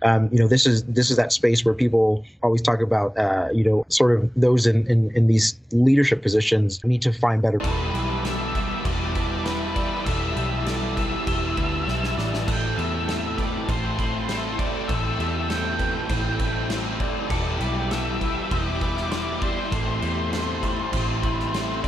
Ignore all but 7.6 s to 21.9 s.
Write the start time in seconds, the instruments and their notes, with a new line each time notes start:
Already playing: analog synth pad A5
7.63 picked electric bass E1, overdriven electric guitar E3 G3 B3 E4, analog synth pad G4 E5 D6, clean electric guitar A4, lead electric guitar B4, kick, crash
7.94 picked electric bass B1, overdriven electric guitar G3 B3 E4, clean electric guitar G4, crash
8.24 overdriven electric guitar E3 G3 B3 E4, clean electric guitar A4, lead electric guitar E5, snare, crash
8.55 overdriven electric guitar G3 B3 E4, clean electric guitar B4, kick, crash
8.85 picked electric bass E1, overdriven electric guitar E3 G3 B3 E4, lead electric guitar D5, clean electric guitar C6, kick, crash
9.15 overdriven electric guitar G3 B3 E4, clean electric guitar B4, kick, crash
9.44 overdriven electric guitar E3 G3 B3 E4, lead electric guitar B4, clean electric guitar B4, snare, crash
9.75 overdriven electric guitar G3 B3 E4, clean electric guitar D5, kick, crash
10.05 picked electric bass E1, overdriven electric guitar E3 G3 B3 E4, clean electric guitar A4, lead electric guitar E5, analog synth pad E6, kick, crash
10.36 picked electric bass B1, overdriven electric guitar G3 B3 E4, clean electric guitar G4, crash
10.66 overdriven electric guitar E3 G3 B3 E4, clean electric guitar A4, lead electric guitar D5, snare, crash
10.96 overdriven electric guitar G3 B3 E4, clean electric guitar B4, lead electric guitar E5, kick, crash
11.27 picked electric bass E1, overdriven electric guitar E3 G3 B3 E4, clean electric guitar C6, kick, crash
11.57 picked electric bass D2, overdriven electric guitar G3 B3 E4, clean electric guitar B4, kick, crash
11.87 picked electric bass B1, overdriven electric guitar E3 G3 B3 E4, clean electric guitar C6, snare
12.04 snare
12.17 picked electric bass A1, overdriven electric guitar G3 B3 E4, clean electric guitar D5, snare
12.34 snare
12.47 picked electric bass A1, overdriven electric guitar A2 E3 A3 C4 E4, clean electric guitar A4, analog synth pad A4 G5, lead electric guitar G5, kick, crash
12.77 picked electric bass E2, overdriven electric guitar A3 C4 E4, clean electric guitar G4, lead electric guitar E5, crash
13.08 overdriven electric guitar E3 A3 C4 E4, clean electric guitar A4, snare, crash
13.37 overdriven electric guitar A3 C4 E4, clean electric guitar B4, lead electric guitar D5, kick, crash
13.68 picked electric bass A1, overdriven electric guitar A2 E3 A3 C4 E4, lead electric guitar C5, clean electric guitar C5, kick, crash
13.98 overdriven electric guitar A3 C4 E4, clean electric guitar B5, kick, crash
14.28 overdriven electric guitar E3 A3 C4 E4, clean electric guitar C5, snare, crash
14.59 overdriven electric guitar A3 C4 E4, clean electric guitar D5, lead electric guitar D5, kick, crash
14.88 picked electric bass A1, overdriven electric guitar A2 E3 A3 C4 E4, clean electric guitar A4, lead electric guitar E5, kick, crash
15.19 picked electric bass E2, overdriven electric guitar A3 C4 E4, clean electric guitar G4, crash
15.49 overdriven electric guitar E3 A3 C4 E4, clean electric guitar A4, lead electric guitar G5, snare, crash
15.79 overdriven electric guitar A3 C4 E4, clean electric guitar B4, kick, crash
16.09 picked electric bass A1, overdriven electric guitar A2 E3 A3 C4 E4, clean electric guitar C5, kick, crash
16.39 overdriven electric guitar A3 C4 E4, clean electric guitar B4, kick, crash
16.69 overdriven electric guitar E3 A3 C4 E4, clean electric guitar C5, snare, crash
17.00 overdriven electric guitar A3 C4 E4, clean electric guitar D5, kick, crash
17.30 picked electric bass E1, overdriven electric guitar E3 G3 B3 E4, analog synth pad G4 E5 G5 D6, clean electric guitar A4, lead electric guitar D5, kick, crash
17.59 picked electric bass B1, overdriven electric guitar G3 B3 E4, clean electric guitar G4, crash
17.90 overdriven electric guitar E3 G3 B3 E4, clean electric guitar A4, lead electric guitar E5, snare, crash
18.21 overdriven electric guitar G3 B3 E4, clean electric guitar B4, kick, crash
18.50 picked electric bass E1, overdriven electric guitar E3 G3 B3 E4, lead electric guitar D5, clean electric guitar C6, kick, crash
18.81 overdriven electric guitar G3 B3 E4, clean electric guitar B4, kick, crash
18.97 snare
19.11 overdriven electric guitar E3 G3 B3 E4, clean electric guitar C6, snare, crash
19.41 overdriven electric guitar G3 B3 E4, lead electric guitar C5, clean electric guitar D5, kick, crash
19.72 picked electric bass A1, overdriven electric guitar A2 E3 A3 C4 E4, analog synth pad G4 C5 A5, clean electric guitar A4, kick, crash
20.02 picked electric bass E2, overdriven electric guitar A3 C4 E4, clean electric guitar G4, crash
20.32 overdriven electric guitar E3 A3 C4 E4, clean electric guitar A4, snare, crash
20.63 overdriven electric guitar A3 C4 E4, clean electric guitar B5, kick, crash
20.92 picked electric bass A1, overdriven electric guitar A2 E3 A3 C4 E4, clean electric guitar C5, kick, crash
21.23 overdriven electric guitar A3 C4 E4, clean electric guitar B5, kick, crash
21.40 snare
21.53 overdriven electric guitar E3 A3 C4 E4, clean electric guitar C5, snare, crash
21.83 overdriven electric guitar C4 E4, clean electric guitar D5, kick, crash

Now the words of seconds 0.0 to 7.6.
Um, you know, this is this is that space where people always talk about uh, you know sort of those in, in in these leadership positions need to find better